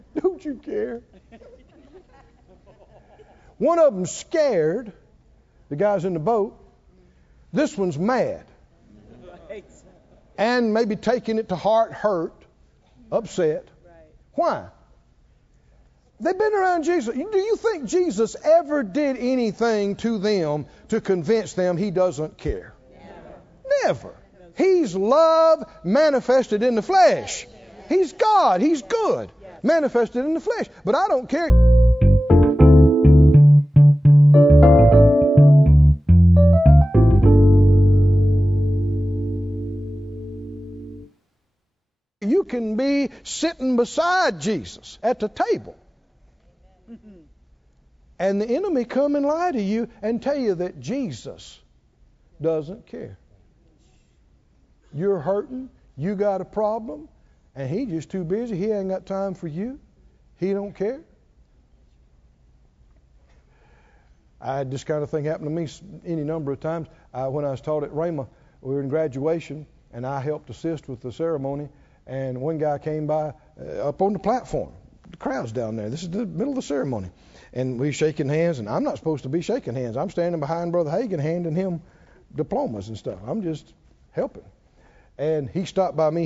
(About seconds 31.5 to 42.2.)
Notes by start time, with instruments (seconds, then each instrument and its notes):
Already playing: fingered electric bass A#1, tine electric piano C5
32.01 fingered electric bass G1
32.30 fingered electric bass F1, tine electric piano A#3 D4 F4 A4
32.46 muted fingered electric bass stroke
32.59 fingered electric bass D2, tine electric piano C4 E4 F4 A4
33.05 fingered electric bass D2
33.34 fingered electric bass D3
33.76 fingered electric bass D3
34.05 fingered electric bass D3
34.34 tine electric piano D4 F4 A4 D5
34.50 fingered electric bass D2
34.63 tine electric piano C4 E4 F4 A4 C5 D5 F5
34.79 fingered electric bass A1
34.91 fingered electric bass A1, tine electric piano C4 D4 F4 A4 D5 E5
35.21 muted fingered electric bass stroke
35.37 fingered electric bass D3
35.66 fingered electric bass D2
36.09 fingered electric bass F2
36.37 tine electric piano D5
36.53 tine electric piano E5
36.66 fingered electric bass D2, tine electric piano F5
36.81 tine electric piano G5
36.94 fingered electric bass A1, tine electric piano C4 E4 F4 G4
37.10 fingered electric bass G1
37.22 fingered electric bass G1, tine electric piano A#3 D4 F4 A4